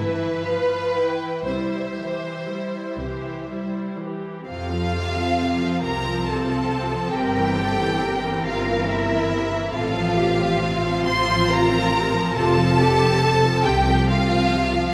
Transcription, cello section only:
Already playing: G2
1.47 C3
2.99 C3
5.84 F4
7.14 A#4
7.57 A4
8.01 A#4
9.74 A4
10.17 G4
10.60 F4
12.34 F4
12.79 G4
13.23 A4
13.66 C4

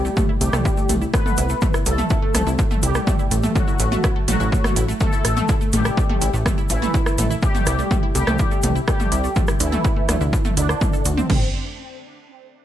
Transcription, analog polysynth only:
Already playing: G3 G4
0.41 G3 G4
1.13 B3 B4
1.86 A3 A4
2.83 G3 G4
3.55 F#3 F#4
4.28 F#3 F#4
5.01 A3 A4
5.73 G3 G4
6.70 E3 E4
7.43 G3 G4
8.15 G3 G4
8.88 G3 G4
9.60 E3 E4
10.57 D3 D4
11.30 C4

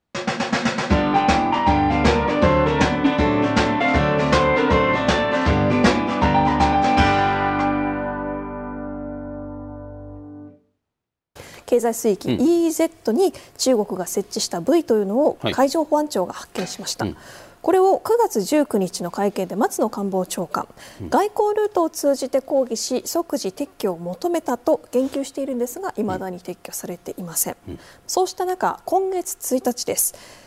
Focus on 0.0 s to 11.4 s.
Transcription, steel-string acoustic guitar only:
0.90 G2 D3 G3 B3 D4 G4
1.14 G3 B3 D4 G4
1.28 G3 B3 D4 G4
1.53 G3 B3 D4 G4
1.66 G2 D3 G3 B3 D4 G4
1.90 G3 B3 D4 G4
2.04 G3 B3 D4 G4
2.27 G3 B3 D4 G4
2.42 D3 F#3 C4 D4 A4
2.66 C4 D4 A4
2.79 F#3 C4 D4 A4
3.04 C4 D4 A4
3.18 D3 F#3 C4 D4 A4
3.42 C4 D4 A4
3.56 F#3 C4 D4 A4
3.80 C4 D4 A4
3.94 D3 F#3 C4 D4 A4
4.18 C4 D4 A4
4.31 F#3 C4 D4 A4
4.56 C4 D4 A4
4.70 D3 F#3 C4 D4 A4
4.94 C4 D4 A4
5.07 F#3 C4 D4 A4
5.31 C4 D4 A4
5.45 G2 D3 G3 B3 D4 G4
5.70 G3 B3 D4 G4
5.83 G3 B3 D4 G4
6.07 G3 B3 D4 G4
6.21 G2 D3 G3 B3 D4 G4
6.45 G3 B3 D4 G4
6.59 G3 B3 D4 G4
6.83 G3 B3 D4 G4
6.94 G2 D3
6.99 G3 B3
7.04 D4 G4

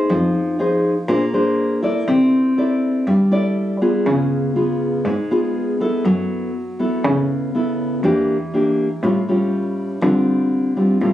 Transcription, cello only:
0.10 F2
1.09 A#2
2.08 C3
3.07 G2
4.07 C#3
5.05 G#2
6.05 F#2
7.05 C#3
8.03 E2
9.03 A2
10.03 D3
11.02 A2

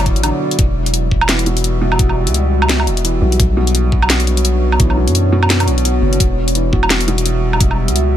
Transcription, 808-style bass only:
Already playing: F#1
0.16 A1
0.59 E1
1.99 E1
2.27 C#2
2.87 E1
3.22 B1
3.40 B1
4.80 B1
5.07 F#2
5.67 B1
6.02 F#1
6.20 E1
7.61 E1
7.88 C#2

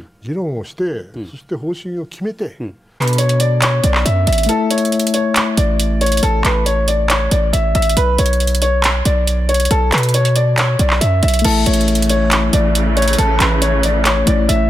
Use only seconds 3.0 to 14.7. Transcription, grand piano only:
Already playing: B4
3.18 C#5
3.40 D5
3.62 C#5
3.84 D5
4.05 E5
4.27 E5
4.49 A4
4.71 C#5
5.14 C#5
5.58 D5
6.01 C#5
6.23 A4
6.44 B4
6.66 C#5
6.88 D5
7.10 C#5
7.32 D5
7.53 E5
7.75 E5
7.97 B4
8.19 C#5
8.62 C#5
9.05 D5
9.49 C#5
9.71 A4
9.92 B4
10.14 C#5
10.36 D5
10.58 C#5
10.80 D5
11.01 E5
11.23 E5
11.45 A4
11.66 C#5
12.10 C#5
12.53 D5
12.97 C#5
13.18 A4
13.40 B4
13.62 C#5
13.84 D5
14.06 C#5
14.27 D5
14.49 E5

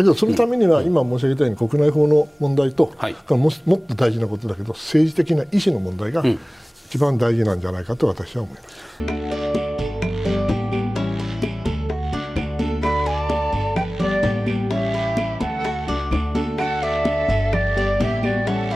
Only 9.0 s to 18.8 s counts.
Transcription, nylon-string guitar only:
9.07 D3 A3 D4 F#4
9.55 D3 A3 D4 F#4
10.02 muted nylon-string guitar stroke
10.25 G3 B3 G4
10.49 D3 G3 B3 G4
10.71 G3 B3 G4
10.95 E3 G3 C#4 E4
11.42 E3 G3 C#4 E4
11.89 muted nylon-string guitar stroke
12.12 A3 D4 F#4
12.36 D3 A3 D4 F#4
12.59 A3 D4 F#4
12.82 D3 A3 D4 F#4
13.30 D3 A3 D4 F#4
13.77 muted nylon-string guitar stroke
14.00 G3 B3 G4
14.23 D3 G3 B3 G4
14.46 G3 B3 G4
14.70 E3 G3 C#4 E4
15.17 E3 G3 C#4 E4
15.64 muted nylon-string guitar stroke
15.88 A3 D4 F#4
16.11 D3 A3 D4 F#4
16.35 A3 D4 F#4
16.58 D3 A3 D4 F#4
17.05 D3 A3 D4 F#4
17.53 muted nylon-string guitar stroke
17.76 G3 B3 G4
18.00 D3 G3 B3 G4
18.23 G3 B3 G4
18.47 E3 G3 C#4 E4

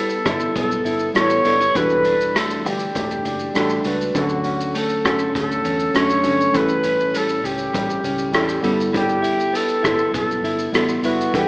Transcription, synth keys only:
Already playing: G3 B3 E4 A4
1.13 G3 B3 E4 A4
1.44 G3 B3 E4 A4
1.74 G3 D4 F#4 A4
3.54 G3 D4 F#4 A4
3.84 G3 D4 F#4 B4
4.14 F#3 C#4 D4 A4
5.93 F#3 C#4 D4 A4
6.23 F#3 C#4 D4 A4
6.52 G3 C#4 E4 A4
8.32 G3 C#4 E4 A4
8.62 G3 B3 E4 A4
10.72 G3 B3 E4 A4
11.02 G3 B3 E4 B4
11.33 G3 D4 A4 F#5

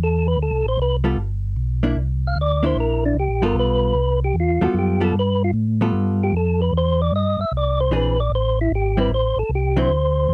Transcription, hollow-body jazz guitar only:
1.04 G3 B3 F4 A4
1.83 A#3 D4 E4
2.63 A#3 D4 E4
3.42 G3 B3 F4 A4
4.61 G3 B3 F4 A4
5.00 G3 B3 F4 A4
5.81 G3 B3 F4 A4
7.91 E3 C4 D4 G#4
8.97 G3 C4 E4
9.77 D3 F#3 C4 E4

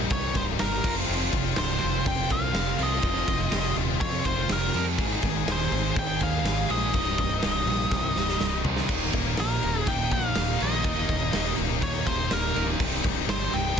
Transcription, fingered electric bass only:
0.11 C2
0.35 C1
0.61 G1
0.84 F1
1.09 F1
1.33 F1
1.58 C1
1.83 F1
2.06 F1
2.31 C2
2.54 F1
2.79 C2
3.03 F1
3.28 F1
3.53 F1
3.77 D#1
4.01 F2
4.25 F1
4.50 F1
4.75 F2
4.99 G#1
5.23 G#1
5.47 D#1
5.71 G#1
5.96 G#1
6.20 D#2
6.44 G#1
6.69 A#1
6.94 C1
7.19 C1
7.43 C1
7.66 A#1
7.91 C2
8.15 C1
8.41 C1
8.64 C2
8.89 D#1
9.13 D#1
9.38 A#1
9.63 D#1
9.87 D#1
10.11 A#1
10.36 D#1
10.61 A#1
10.85 D#1
11.09 D#1
11.33 D#1
11.59 C#1
11.82 D#2
12.07 D#1
12.32 D#1
12.57 C#1
12.79 C1
13.04 C1
13.28 G1
13.53 C1

